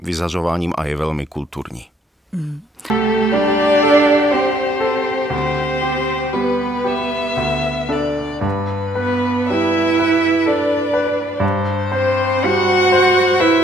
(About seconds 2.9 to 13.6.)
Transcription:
Already playing: C2 A3 G4 A4
3.32 G3 D4 D5
3.83 A4
4.31 C4 G4 C5
4.80 A4
5.30 D2 C4 C5
5.82 G4
6.33 G3 B3 B4
6.84 G4 E5
7.37 D2
7.89 D4 A4 D5
8.41 G2
8.45 B4
8.95 B3 B4
9.50 G3 E4 E5
9.99 B4
10.46 D4 A4 D5
10.94 B4
11.40 G2 C5
11.92 C4 C5
12.43 G3 F#4 F#5
12.92 C5
13.40 E4 B4 E5

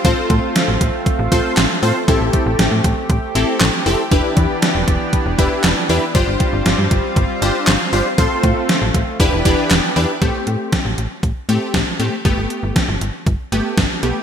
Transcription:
Already playing: C4 F4
0.05 A1 A3 C4 F4 A4 C5, kick, closed hi-hat
0.30 A2, kick, closed hi-hat
0.56 snare, closed hi-hat
0.68 A1
0.81 A1, kick, closed hi-hat
1.06 kick, closed hi-hat
1.19 A1
1.32 A1 C4 F4 A4 C5, kick, closed hi-hat
1.57 A1, snare, clap, closed hi-hat
1.83 A2 C4 F4 A4 C5, open hi-hat
2.08 A1 C4 E4 G4 A4, kick, closed hi-hat
2.21 A1
2.33 kick, closed hi-hat
2.46 A1
2.59 A1, snare, closed hi-hat
2.72 A2
2.84 A1, kick, closed hi-hat
3.10 A1, kick, closed hi-hat
3.35 A1 C4 E4 G4 A4, closed hi-hat
3.61 A1, snare, clap, closed hi-hat
3.86 F1 C4 E4 G4 A4, open hi-hat
4.11 E1 E3 B3 D4 E4 G4 B4, kick, closed hi-hat
4.37 E2, kick, closed hi-hat
4.62 snare, closed hi-hat
4.75 E1
4.88 E1, kick, closed hi-hat
5.13 kick, closed hi-hat
5.26 E1
5.39 E1 D4 E4 G4 B4, kick, closed hi-hat
5.64 E1, snare, clap, closed hi-hat
5.89 E2 D4 E4 G4 B4, open hi-hat
6.15 G1 G3 C4 D4 F4 G4 C5, kick, closed hi-hat
6.28 G1
6.40 kick, closed hi-hat
6.53 G1
6.66 G1, snare, closed hi-hat
6.78 G2
6.91 G1, kick, closed hi-hat
7.16 G1, kick, closed hi-hat
7.42 G1 D4 F4 G4 C5, closed hi-hat
7.67 G1, snare, clap, closed hi-hat
7.93 G1 D4 F4 G4 C5, open hi-hat
8.18 A1 A3 C4 F4 A4 C5, kick, closed hi-hat
8.43 A2, kick, closed hi-hat
8.69 snare, closed hi-hat
8.82 A1
8.94 A1, kick, closed hi-hat
9.20 E1 E3 B3 D4 E4 G4 B4, kick, closed hi-hat
9.33 E1
9.45 E1 D4 E4 G4 B4, kick, closed hi-hat
9.71 E1, snare, clap, closed hi-hat
9.96 E2 D4 E4 G4 B4, open hi-hat
10.22 A1 A3 C4 G4, kick, closed hi-hat
10.47 A2, closed hi-hat
10.72 kick, snare, closed hi-hat
10.85 A1
10.98 A1, closed hi-hat
11.23 A1, kick, closed hi-hat
11.49 A2 A3 C4 G4, closed hi-hat
11.74 A1, kick, snare, closed hi-hat
12.00 A2 A3 C4 G4, closed hi-hat
12.25 G1 A3 B3 G4, kick, closed hi-hat
12.38 G1
12.50 closed hi-hat
12.63 G1
12.76 kick, snare, closed hi-hat
12.89 G1
13.01 G1, closed hi-hat
13.27 G1, kick, closed hi-hat
13.52 G1 A3 B3 G4, closed hi-hat
13.78 G1, kick, snare, closed hi-hat
14.03 B1 A3 B3 G4, closed hi-hat

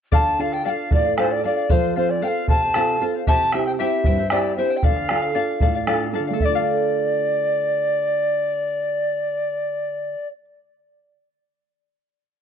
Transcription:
0.12 D3 A4 D5 F5 A5, bombo low
0.39 D4 F4 A4 D5 F5
0.52 D5 F5 G5, bombo rim
0.64 D4 F4 A4 D5 F5 G5
0.69 F5
0.91 A2 A4 D5 F5, bombo low
1.05 D5 F5
1.17 D4 F4 A4 C5 D5 F5, bombo rim
1.31 D5
1.44 D4 F4 A4 D5 F5
1.56 D5 F5
1.69 F3 A4 C5 F5, bombo low
1.96 C4 F4 A4 C5 F5
2.08 C5 D5 F5, bombo rim
2.22 C4 F4 A4 C5 F5 G5
2.28 F5
2.48 C3 A4 C5 F5 A5, bombo low
2.62 C5 F5
2.74 C4 F4 A4 C5 F5, bombo rim
3.01 C4 F4 A4 C5 F5
3.14 C5 F5
3.27 C3 E4 G4 C5 E5 G5 A5, bombo low
3.52 C4 E4 G4 C5 E5 G5, bombo rim
3.66 E4 C5 G5, bombo rim
3.78 C4 E4 G4 C5 E5 G5
4.04 G2 E4 C5 E5 G5, bombo low
4.18 E4 C5 G5
4.30 C4 E4 G4 C5 D5 E5 G5, bombo rim
4.57 C4 E4 G4 C5 E5 G5
4.70 E4 C5 G5
4.77 G5
4.83 D3 A4 D5 F5, bombo rim, bombo low
4.96 bombo rim
5.09 D4 F4 A4 D5 F5, bombo rim
5.22 D5 F5
5.35 D4 F4 A4 D5 F5
5.60 A2 A4 D5 F5, bombo low
5.75 D5 F5
5.87 D4 F4 A4 D5 F5, bombo rim
6.01 bombo rim
6.13 D4 F4 A4 D5 F5, bombo rim
6.20 D3
6.27 A3 D5 F5
6.33 A4
6.40 D4 E5, bombo low
6.44 D5
6.50 F4
6.55 F5
6.60 A4

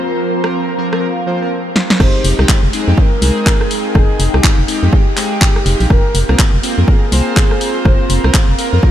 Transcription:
Already playing: F3 A#3 C4 F4 A#4 C5 F5 A#5
0.05 A#4
0.43 F3 A#3 C4 F4 A#4, cross-stick
0.78 F3 A#3 C4 F4 A#4
0.92 F3 A#3 C4 F4 A#4, cross-stick
1.03 F5
1.27 F3 A#3 C4 F4 C5
1.41 F3 A#3 C4 F4 A#4
1.76 snare
1.90 snare
2.00 F1 G#3 C4 D#4 G4 C5, kick, cross-stick, crash
2.16 G#3
2.24 F1, open hi-hat
2.37 C2 G#3 C4 D#4 G4 G5, cross-stick
2.49 kick, clap
2.63 F1 F5
2.73 G#3 C4 D#4 G#4, open hi-hat
2.87 F2 G#3 C4 D#4 G4
2.98 A#4, kick
3.21 C2 G#3 C4 D#4 G#4, open hi-hat
3.46 kick, clap
3.61 cross-stick
3.71 open hi-hat
3.95 F1 G#4, kick, cross-stick
4.20 F1, open hi-hat
4.34 C2 G#3 C4 D#4 G4, cross-stick
4.44 kick, clap
4.59 F1
4.68 G#3 C4 D#4 G4, open hi-hat
4.83 F2 G#3 C4 D#4 G4
4.93 G4, kick
5.17 G#3 C4 D#4 G#4, clap, open hi-hat
5.31 G#3 C4 D#4 G4
5.42 kick, clap
5.56 cross-stick
5.66 F1 G#3 C4 D#4 G4, open hi-hat
5.80 A#1, open hi-hat
5.90 F1 C4 A#4, kick, cross-stick
6.15 F1, open hi-hat
6.19 A#4
6.29 C2 A#3 C4 F4 A#4, cross-stick
6.39 kick, clap
6.54 F1
6.58 A#5
6.63 A#3 C4 F4 C5, open hi-hat
6.78 F2 A#3 C4 F4 A#4
6.88 G#4, kick
7.11 C2 A#3 C4 F4 C5, open hi-hat
7.37 kick, clap
7.51 cross-stick
7.61 open hi-hat
7.85 F1 C5, kick, cross-stick
8.10 F1, open hi-hat
8.24 C2 A#3 C4 F4 A#4, cross-stick
8.34 kick, clap
8.49 F1
8.58 A#3 C4 F4 A#4, open hi-hat
8.73 F2 A#3 C4 F4 A#4
8.83 F4, kick

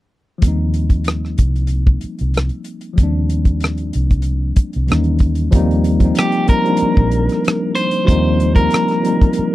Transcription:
0.38 F3 G3, closed hi-hat
0.42 D#2 A#3 C4, kick
0.48 D#4
0.74 closed hi-hat
0.90 kick, closed hi-hat
1.04 cross-stick, closed hi-hat
1.25 cross-stick
1.38 C2, kick, closed hi-hat
1.56 closed hi-hat
1.67 closed hi-hat
1.87 kick
2.01 muted fingered electric bass stroke, closed hi-hat
2.19 C2, closed hi-hat
2.34 cross-stick, closed hi-hat
2.49 closed hi-hat
2.65 closed hi-hat
2.81 closed hi-hat
2.93 F3 G3
2.98 D#2 A#3 C4, kick, closed hi-hat
3.03 D4
3.30 closed hi-hat
3.45 kick, closed hi-hat
3.60 cross-stick, closed hi-hat
3.78 closed hi-hat
3.93 C2, closed hi-hat
4.10 kick, closed hi-hat
4.22 closed hi-hat
4.56 muted fingered electric bass stroke, kick, closed hi-hat
4.73 C2, closed hi-hat
4.87 D#2 E3 G3 A#3, closed hi-hat
4.91 C#4 D#4, cross-stick
5.04 closed hi-hat
5.19 kick, closed hi-hat
5.35 closed hi-hat
5.51 D#2 F3 G3 A#3 C4, kick, closed hi-hat
5.56 D#4
5.71 closed hi-hat
5.84 closed hi-hat
6.00 F3 G3 A#3 C4, kick, closed hi-hat
6.05 D#4
6.15 G4, cross-stick, closed hi-hat
6.32 closed hi-hat
6.47 F3 G3 A#3 C4 A#4, kick, closed hi-hat
6.52 D#4
6.64 F3 G3 A#3 C4, closed hi-hat
6.68 D4
6.77 closed hi-hat
6.82 muted fingered electric bass stroke
6.97 A#1, kick
7.11 closed hi-hat
7.29 cross-stick, closed hi-hat
7.45 cross-stick, closed hi-hat
7.75 C5, closed hi-hat
7.91 closed hi-hat
8.05 F3 G3 A#3 C4 C5, kick, closed hi-hat
8.10 D#2 D#4
8.40 closed hi-hat
8.54 F3 G3 A#3 C4 A#4, kick, closed hi-hat
8.60 D#4
8.71 cross-stick, closed hi-hat
8.88 cross-stick, closed hi-hat
9.02 F3 G3 A#3 C4, closed hi-hat
9.07 D#4
9.21 kick, closed hi-hat
9.33 closed hi-hat
9.39 muted fingered electric bass stroke

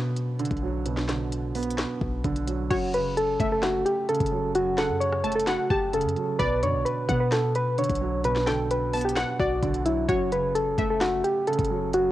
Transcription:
Already playing: B2 D3 B3
0.17 closed hi-hat
0.40 D3, closed hi-hat
0.45 closed hi-hat
0.51 B1, kick, closed hi-hat
0.57 closed hi-hat
0.62 F#3
0.86 B2, closed hi-hat
0.97 snare
1.09 D3, snare, clap, closed hi-hat
1.32 closed hi-hat
1.55 B3, closed hi-hat, open hi-hat
1.63 closed hi-hat
1.70 closed hi-hat
1.78 snare, clap, closed hi-hat
2.01 B1, kick
2.24 B1 D3, kick, closed hi-hat
2.36 closed hi-hat
2.47 F#3, closed hi-hat
2.70 F#1 F#2 F#4 C#5, kick, closed hi-hat, crash
2.94 C#3 B4, closed hi-hat
3.17 A4, closed hi-hat
3.40 F#1 A3 E5, kick, closed hi-hat
3.52 A4
3.62 F#4, snare, clap, closed hi-hat
3.85 G4, closed hi-hat
4.09 C#3 A4, closed hi-hat
4.15 closed hi-hat
4.20 F#1, kick, closed hi-hat
4.26 closed hi-hat
4.32 F#3
4.55 F#2 F#4, closed hi-hat
4.78 C#3 A4 F#5, snare, clap, closed hi-hat
4.90 F#2
5.01 C#5, closed hi-hat
5.13 cross-stick
5.24 F#1 A3 A5, closed hi-hat
5.32 A4, closed hi-hat
5.40 closed hi-hat
5.47 F#4 F#5, snare, clap, closed hi-hat
5.70 F#1 G4 A5, kick
5.93 C#3 A4, closed hi-hat
6.01 F#2, closed hi-hat
6.09 closed hi-hat
6.16 F#3, closed hi-hat
6.39 B1 B2 B4 D5, kick, closed hi-hat
6.63 F#2 D3 C#5, closed hi-hat
6.74 B1
6.85 B4, closed hi-hat
7.09 B2 B3 F#5, kick, closed hi-hat
7.20 B4
7.32 A4, snare, clap, closed hi-hat
7.55 B4, closed hi-hat
7.78 D3 C#5, closed hi-hat
7.84 closed hi-hat
7.90 B1, kick, closed hi-hat
7.95 closed hi-hat
8.01 F#3
8.24 B2 B4, closed hi-hat
8.36 snare
8.47 D3 A4 G5, snare, clap, closed hi-hat
8.71 B4, closed hi-hat
8.93 B3 A5, closed hi-hat, open hi-hat
9.01 G4, closed hi-hat
9.09 closed hi-hat
9.16 F#5, snare, clap, closed hi-hat
9.39 B1 F#4 D5, kick
9.63 B1 D3, kick, closed hi-hat
9.74 closed hi-hat
9.86 F#3 E4, closed hi-hat
10.09 F#1 F#2 F#4 C#5, kick, closed hi-hat
10.32 C#3 B4, closed hi-hat
10.55 A4, closed hi-hat
10.78 F#1 A3 E5, kick, closed hi-hat
10.90 A4
11.01 F#4, snare, clap, closed hi-hat
11.24 G4, closed hi-hat
11.47 C#3 A4, closed hi-hat
11.53 closed hi-hat
11.59 F#1, kick, closed hi-hat
11.65 closed hi-hat
11.70 F#3
11.93 F#2 F#4, closed hi-hat

